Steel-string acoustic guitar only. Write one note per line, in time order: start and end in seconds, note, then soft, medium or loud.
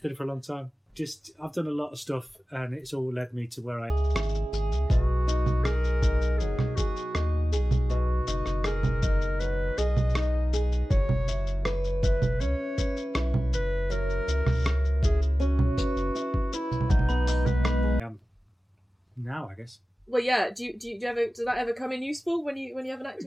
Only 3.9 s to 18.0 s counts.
3.90 4.90 C#3 medium
3.90 6.40 G#3 medium
3.90 4.14 E4 medium
3.90 4.52 G#4 medium
4.15 4.97 E4 medium
4.53 5.65 G#4 medium
4.90 7.88 B2 medium
5.27 6.01 D#4 medium
5.65 6.77 G#4 medium
6.02 7.14 D#4 medium
6.40 9.40 F#3 medium
6.78 7.51 G#4 medium
7.15 8.26 D#4 medium
7.52 8.64 G#4 medium
7.90 10.90 B2 medium
8.27 9.01 D#4 medium
8.65 9.76 G#4 medium
9.02 10.14 D#4 medium
9.40 10.90 F#3 medium
9.78 10.52 G#4 medium
10.15 10.98 D#4 medium
10.53 10.98 G#4 medium
10.91 13.90 F#3 medium
11.28 12.01 E4 medium
11.65 12.77 B4 medium
12.03 13.14 E4 medium
12.40 15.38 C#4 medium
12.78 15.43 B4 medium
13.16 14.26 E4 medium
13.90 17.40 F#3 medium
14.28 15.01 E4 medium
15.02 16.14 E4 medium
15.40 16.97 C#4 medium
15.77 16.53 B4 medium
16.15 16.98 E4 medium
16.53 17.82 B4 medium
16.90 18.00 B2 medium
17.09 17.46 B3 medium
17.27 17.63 D#4 medium
17.46 18.00 B3 medium
17.64 18.00 D#4 medium
17.83 18.00 G#4 medium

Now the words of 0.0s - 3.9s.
Did it for a long time. Just I've done a lot of stuff, and it's all led me to where I